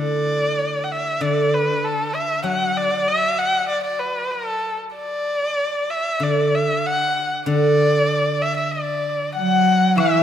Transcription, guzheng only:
0.00 1.19 D3 soft
0.00 0.34 E4 soft
0.00 0.66 A4 soft
1.21 3.05 D3 soft
2.43 4.29 F#3 medium
6.20 7.45 D3 soft
7.46 9.34 D3 medium
9.98 10.23 E3 soft

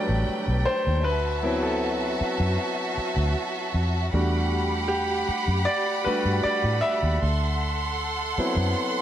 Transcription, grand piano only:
0.00 0.24 F#3 soft
0.00 1.07 G3 soft
0.00 1.07 A3 medium
0.00 1.07 D4 soft
0.00 1.01 E4 medium
0.00 1.07 G4 medium
0.00 0.69 D5 loud
0.66 1.06 C5 medium
1.04 1.64 B4 medium
1.43 1.94 F#3 medium
1.43 1.95 B3 soft
1.43 1.95 C4 soft
1.43 1.95 E4 medium
1.63 2.74 A4 medium
4.13 4.64 G3 soft
4.13 4.65 A3 soft
4.13 4.65 D4 soft
4.13 4.65 F#4 medium
4.88 5.69 G4 medium
5.65 6.06 D5 loud
6.04 6.41 G3 soft
6.04 6.41 A3 soft
6.04 6.41 D4 soft
6.04 6.41 F#4 medium
6.04 6.45 B4 medium
6.43 6.52 D5 medium
6.81 9.01 E5 loud
8.38 9.01 F#3 soft
8.38 9.01 B3 soft
8.38 9.01 C4 soft
8.38 9.01 E4 medium

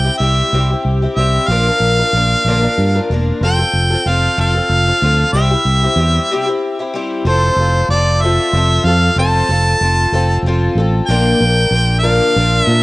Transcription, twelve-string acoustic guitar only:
0.05 0.21 C4 soft
0.05 0.21 E4 soft
0.05 0.20 G4 soft
0.20 0.52 G3 medium
0.20 0.53 C4 medium
0.20 0.53 E4 medium
0.20 0.54 G4 medium
0.53 0.69 C3 medium
0.53 0.69 G3 medium
0.53 0.70 C4 medium
0.53 0.70 E4 medium
0.53 0.70 G4 medium
0.71 1.03 C4 soft
0.71 1.02 E4 soft
0.71 1.01 G4 medium
1.02 1.17 C4 soft
1.02 1.18 E4 soft
1.02 1.18 G4 soft
1.18 1.50 G3 medium
1.18 1.50 C4 medium
1.18 1.50 E4 medium
1.18 1.51 G4 medium
1.50 1.66 A#2 medium
1.50 1.66 D3 medium
1.50 1.66 F3 medium
1.50 1.66 A#3 medium
1.50 1.66 D4 medium
1.50 1.67 A#4 medium
1.68 2.00 F3 soft
1.68 1.99 A#3 soft
1.68 1.99 D4 medium
1.68 1.98 A#4 soft
1.99 2.13 F3 soft
1.99 2.14 A#3 soft
1.99 2.15 D4 soft
1.99 2.14 A#4 soft
2.15 2.46 F3 medium
2.15 2.46 A#3 medium
2.15 2.47 D4 medium
2.15 2.47 A#4 medium
2.48 2.63 A#2 medium
2.48 2.63 D3 medium
2.48 2.63 F3 medium
2.48 2.63 A#3 medium
2.48 2.63 D4 medium
2.48 2.62 A#4 medium
2.63 2.96 F3 soft
2.63 2.96 A#3 medium
2.63 2.95 D4 medium
2.63 2.94 A#4 medium
2.95 3.10 F3 soft
2.95 3.10 A#3 soft
2.95 3.11 D4 soft
2.95 3.10 A#4 medium
3.11 3.41 F3 medium
3.11 3.42 A#3 medium
3.11 3.43 D4 medium
3.11 3.44 A#4 medium
3.43 3.58 F3 medium
3.43 3.58 C4 medium
3.43 3.59 F4 medium
3.43 3.57 A4 medium
3.59 3.92 C4 soft
3.59 3.91 F4 medium
3.59 3.89 A4 medium
3.90 4.07 C4 soft
3.90 4.07 F4 soft
3.90 4.06 A4 medium
4.07 4.36 F3 medium
4.07 4.37 C4 medium
4.07 4.37 F4 medium
4.07 4.38 A4 medium
4.37 4.54 F3 medium
4.37 4.54 C4 medium
4.37 4.54 F4 medium
4.37 4.53 A4 medium
4.55 4.88 C4 soft
4.55 4.86 F4 soft
4.55 4.85 A4 medium
4.87 5.03 C4 soft
4.87 5.03 F4 soft
4.87 5.02 A4 soft
5.03 5.35 F3 medium
5.03 5.34 C4 medium
5.03 5.35 F4 medium
5.03 5.36 A4 medium
5.35 5.50 C3 medium
5.35 5.51 G3 medium
5.35 5.51 C4 medium
5.35 5.51 E4 medium
5.35 5.50 G4 medium
5.51 5.84 C4 soft
5.51 5.83 E4 medium
5.51 5.82 G4 medium
5.83 5.99 C4 soft
5.83 5.99 E4 soft
5.83 5.98 G4 medium
5.99 6.30 G3 medium
5.99 6.31 C4 medium
5.99 6.32 E4 medium
5.99 6.32 G4 medium
6.31 6.47 C3 medium
6.31 6.47 G3 medium
6.31 6.47 C4 medium
6.31 6.47 E4 medium
6.31 6.45 G4 medium
6.46 6.79 C4 medium
6.46 6.79 E4 medium
6.46 6.78 G4 medium
6.79 6.94 C4 soft
6.79 6.95 E4 medium
6.79 6.95 G4 medium
6.94 7.25 G3 medium
6.94 7.25 C4 medium
6.94 7.27 E4 medium
6.94 7.27 G4 medium
7.25 7.58 F3 medium
7.25 7.58 C4 medium
7.25 7.58 F4 medium
7.25 7.58 A4 medium
7.59 7.90 C4 soft
7.59 7.91 F4 soft
7.59 7.91 A4 medium
7.90 8.22 F3 medium
7.90 8.23 C4 medium
7.90 8.23 F4 medium
7.90 8.23 A4 medium
8.24 8.53 F3 medium
8.24 8.54 C4 medium
8.24 8.55 F4 medium
8.24 8.55 A4 medium
8.54 8.86 F3 medium
8.54 8.87 C4 medium
8.54 8.87 F4 medium
8.54 8.86 A4 medium
8.87 9.17 C4 soft
8.87 9.18 F4 soft
8.87 9.18 A4 medium
9.18 9.49 F3 medium
9.18 9.50 C4 medium
9.18 9.50 F4 medium
9.18 9.48 A4 medium
9.50 9.81 C4 soft
9.50 9.82 F4 soft
9.50 9.81 A4 medium
9.82 10.13 F3 medium
9.82 10.14 C4 medium
9.82 10.13 F4 medium
9.82 10.12 A4 medium
10.13 10.45 F3 medium
10.13 10.46 C4 medium
10.13 10.45 F4 medium
10.13 10.45 A4 medium
10.46 10.77 F3 medium
10.46 10.78 C4 medium
10.46 10.78 F4 medium
10.46 10.77 A4 medium
10.78 11.10 C4 medium
10.78 11.10 F4 medium
10.78 11.09 A4 medium
11.09 11.41 A#2 medium
11.09 11.41 D3 medium
11.09 11.41 F3 medium
11.09 11.41 A#3 medium
11.09 11.40 D4 medium
11.09 11.40 A#4 medium
11.41 11.71 F3 soft
11.41 11.72 A#3 soft
11.41 11.73 D4 soft
11.41 11.72 A#4 medium
11.72 12.03 F3 medium
11.72 12.03 A#3 medium
11.72 12.03 D4 medium
11.72 12.02 A#4 medium
12.03 12.37 A#2 medium
12.03 12.36 D3 medium
12.03 12.35 F3 medium
12.03 12.36 A#3 medium
12.03 12.36 D4 medium
12.03 12.36 A#4 medium
12.36 12.68 F3 medium
12.36 12.69 A#3 medium
12.36 12.68 D4 medium
12.36 12.67 A#4 medium
12.68 12.83 F3 soft
12.68 12.83 A#3 soft
12.68 12.83 D4 soft
12.68 12.83 A#4 soft

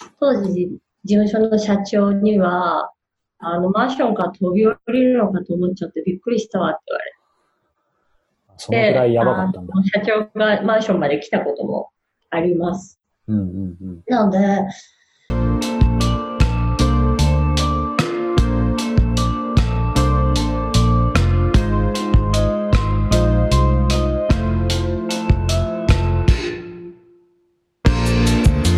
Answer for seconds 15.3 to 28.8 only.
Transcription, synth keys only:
15.30 16.55 A#3 medium
15.30 16.56 D4 medium
15.30 16.56 A4 medium
15.30 16.56 C5 medium
16.79 18.13 A#3 medium
16.79 18.14 D4 medium
16.79 18.14 A4 medium
16.79 18.14 C5 medium
18.37 19.71 A#3 medium
18.37 19.72 D4 medium
18.37 19.72 A4 medium
18.37 19.72 C5 medium
19.95 21.29 A#3 medium
19.95 21.30 D4 medium
19.95 21.30 A4 medium
19.95 21.31 C5 medium
21.53 22.88 G#3 medium
21.53 22.88 D#4 medium
21.53 22.88 F4 medium
21.53 22.89 C5 medium
23.11 24.30 G#3 medium
23.11 24.31 D#4 medium
23.11 24.30 F4 medium
23.11 24.30 C5 medium
24.29 25.64 A3 medium
24.29 25.64 E4 medium
24.29 25.65 F4 medium
24.29 25.65 C5 medium
27.85 28.77 A#3 medium
27.85 28.77 D4 medium
27.85 28.77 A4 medium
27.85 28.77 C5 medium

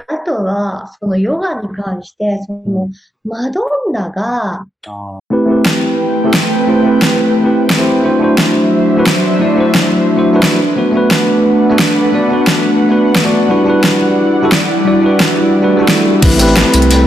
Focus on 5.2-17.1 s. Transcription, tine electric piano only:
5.30 5.45 A3 medium
5.30 5.46 C4 medium
5.30 5.47 E4 medium
5.30 5.47 G4 medium
5.30 5.47 B4 medium
5.46 6.22 A3 medium
5.46 6.23 C4 medium
5.46 6.23 E4 medium
5.50 6.24 G4 medium
5.50 6.25 B4 medium
6.24 6.34 A3 medium
6.24 6.35 C4 medium
6.24 6.35 E4 medium
6.24 6.35 G4 medium
6.24 6.36 A4 medium
6.67 6.81 A3 medium
6.67 6.83 C4 medium
6.67 6.83 E4 medium
6.67 6.83 G4 medium
6.67 6.84 C5 medium
6.82 7.41 A3 medium
6.82 7.42 C4 medium
6.82 7.43 E4 medium
6.86 7.43 G4 medium
6.86 7.44 B4 medium
7.43 7.76 A3 medium
7.43 7.76 C4 medium
7.43 7.77 E4 medium
7.43 7.77 G4 medium
7.43 7.77 B4 medium
7.77 8.02 A3 medium
7.77 8.02 C4 medium
7.77 8.02 E4 medium
7.77 8.03 G4 medium
7.77 8.03 C5 loud
8.03 8.17 A3 medium
8.03 8.19 D4 medium
8.03 8.19 E4 medium
8.03 8.20 F#4 medium
8.03 8.20 C5 medium
8.19 8.95 A3 medium
8.19 8.95 D4 medium
8.19 8.96 E4 medium
8.23 8.97 F#4 medium
8.23 8.97 C5 medium
8.97 9.07 A3 medium
8.97 9.07 D4 medium
8.97 9.08 E4 medium
8.97 9.08 F#4 medium
8.97 9.08 B4 loud
9.39 9.54 A3 medium
9.39 9.55 D4 medium
9.39 9.56 E4 medium
9.39 9.56 F#4 medium
9.39 9.56 D5 medium
9.55 10.14 A3 medium
9.55 10.15 D4 medium
9.55 10.15 E4 medium
9.59 10.16 F#4 medium
9.59 10.17 C5 medium
10.16 10.32 A3 medium
10.16 10.32 D4 medium
10.16 10.33 E4 medium
10.16 10.33 F#4 medium
10.16 10.33 C5 medium
10.33 10.58 A3 medium
10.33 10.59 D4 medium
10.33 10.59 E4 medium
10.33 10.59 F#4 medium
10.33 10.60 B4 medium
10.76 10.90 A3 medium
10.76 10.92 B3 medium
10.76 10.92 D4 medium
10.76 10.92 F#4 medium
10.76 10.93 B4 medium
10.91 11.67 A3 medium
10.91 11.68 B3 medium
10.91 11.69 D4 medium
10.96 11.70 F#4 medium
10.96 11.70 B4 medium
11.70 11.80 A3 medium
11.70 11.80 B3 medium
11.70 11.80 D4 medium
11.70 11.81 F#4 medium
11.70 11.81 A4 loud
12.12 12.26 A3 medium
12.12 12.28 B3 medium
12.12 12.28 D4 medium
12.12 12.29 F#4 medium
12.12 12.29 D5 medium
12.28 12.87 A3 medium
12.28 12.87 B3 medium
12.28 12.88 D4 medium
12.32 12.89 F#4 medium
12.32 12.90 B4 medium
12.89 13.22 A3 medium
12.89 13.22 B3 medium
12.89 13.22 D4 medium
12.89 13.23 F#4 medium
12.89 13.23 B4 medium
13.23 13.47 A3 medium
13.23 13.47 B3 medium
13.23 13.48 D4 medium
13.23 13.48 F#4 medium
13.23 13.48 D5 loud
13.48 13.63 G3 medium
13.48 13.64 D4 medium
13.48 13.65 E4 medium
13.48 13.65 F#4 medium
13.48 13.65 B4 medium
13.64 14.40 G3 medium
13.64 14.41 D4 medium
13.64 14.42 E4 medium
13.68 14.42 F#4 medium
13.68 14.43 B4 medium
14.42 14.52 G3 medium
14.42 14.53 D4 medium
14.42 14.53 E4 medium
14.42 14.53 F#4 medium
14.42 14.54 A4 loud
14.85 14.99 G3 medium
14.85 15.01 D4 medium
14.85 15.01 E4 medium
14.85 15.01 F#4 medium
14.85 15.02 D5 medium
15.00 15.59 G3 medium
15.00 15.60 D4 medium
15.00 15.61 E4 medium
15.05 15.61 F#4 medium
15.05 15.62 B4 medium
15.61 15.76 G3 medium
15.61 15.77 D4 medium
15.61 15.78 E4 medium
15.61 15.79 F#4 medium
15.61 15.79 B4 medium
15.77 16.19 G3 medium
15.77 16.20 D4 medium
15.77 16.21 E4 medium
15.81 16.21 F#4 medium
15.81 16.22 A4 loud
16.21 16.36 A3 medium
16.21 16.37 C4 medium
16.21 16.37 E4 medium
16.21 16.38 G4 medium
16.21 16.38 B4 loud
16.37 17.06 A3 medium
16.37 17.06 C4 medium
16.37 17.06 E4 medium
16.41 17.06 G4 medium
16.41 17.06 B4 loud

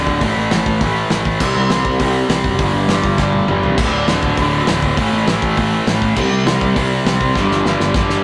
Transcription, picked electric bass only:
0.07 0.18 D1 medium
0.21 0.33 A1 medium
0.37 0.48 A1 loud
0.52 0.63 A1 medium
0.66 0.77 A1 medium
0.81 1.04 A1 medium
1.11 1.22 A1 loud
1.25 1.37 A1 medium
1.40 1.52 C2 medium
1.55 1.67 C2 loud
1.70 1.82 C2 medium
1.85 1.96 C2 medium
2.00 2.22 C2 medium
2.29 2.41 C2 medium
2.44 2.56 F#1 medium
2.59 2.70 G1 medium
2.74 2.85 G1 medium
2.89 3.00 G1 medium
3.04 3.15 G1 medium
3.18 3.41 G1 medium
3.48 3.59 G1 medium
3.63 3.74 C2 medium
3.78 3.89 D1 medium
3.92 4.04 D1 medium
4.08 4.19 D1 loud
4.23 4.34 D1 medium
4.38 4.60 D1 medium
4.69 4.80 D1 medium
4.82 4.94 D1 medium
4.98 5.09 A1 medium
5.13 5.24 A1 medium
5.28 5.39 A1 medium
5.42 5.54 A1 medium
5.57 5.80 A1 medium
5.87 5.98 A1 medium
6.02 6.13 A1 medium
6.17 6.28 C2 medium
6.31 6.42 C2 loud
6.46 6.57 C2 medium
6.61 6.73 C2 medium
6.76 6.99 C2 medium
7.05 7.17 C2 medium
7.21 7.32 C2 medium
7.36 7.47 G1 medium
7.50 7.61 G1 loud
7.64 7.76 G1 loud
7.80 7.91 G1 medium
7.94 8.17 G1 medium

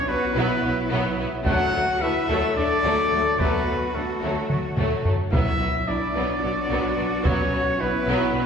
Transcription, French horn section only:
0.07 1.16 B3 medium
1.45 1.97 F#4 medium
2.02 2.57 E4 medium
2.56 3.39 D4 medium
3.38 3.93 B3 medium
3.93 4.48 A3 soft
5.32 5.83 E4 medium
5.87 7.25 D4 medium
7.25 7.79 C#4 medium
7.80 8.46 B3 medium

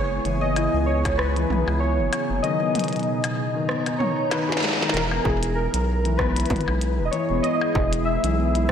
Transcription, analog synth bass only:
0.00 0.20 F#1 loud
0.25 0.69 F#1 loud
0.74 1.46 C#2 medium
1.50 1.64 B1 medium
1.68 2.00 C#2 loud
1.99 2.10 F#1 medium
2.30 2.41 F#1 medium
4.94 5.20 E1 loud
5.25 5.69 E1 loud
5.74 6.46 B1 loud
6.50 6.64 G#1 loud
6.68 7.00 B1 medium
6.99 7.10 E1 medium
7.30 7.41 E1 medium
7.75 8.19 E1 loud
8.24 8.71 B1 medium

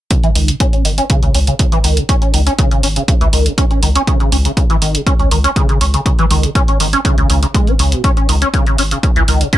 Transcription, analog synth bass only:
0.35 0.51 C#2 medium
0.85 1.01 G#1 medium
1.23 1.30 C#2 medium
1.35 1.50 C#2 medium
1.84 2.00 C#2 medium
2.34 2.49 C#2 loud
2.83 2.99 G#1 medium
3.21 3.28 C#2 medium
3.33 3.49 C#2 medium
3.83 3.98 C#2 medium
4.32 4.48 C#2 loud
4.82 4.97 G#1 medium
5.19 5.27 C#2 medium
5.31 5.47 C#2 medium
5.81 5.97 C#2 loud
6.30 6.46 C#2 loud
6.80 6.96 G#1 medium
7.18 7.25 C#2 medium
7.30 7.45 C#2 medium
7.79 7.95 C#2 medium
8.29 8.45 C#2 loud
8.79 8.94 G#1 medium
9.16 9.24 C#2 medium
9.28 9.44 C#2 medium

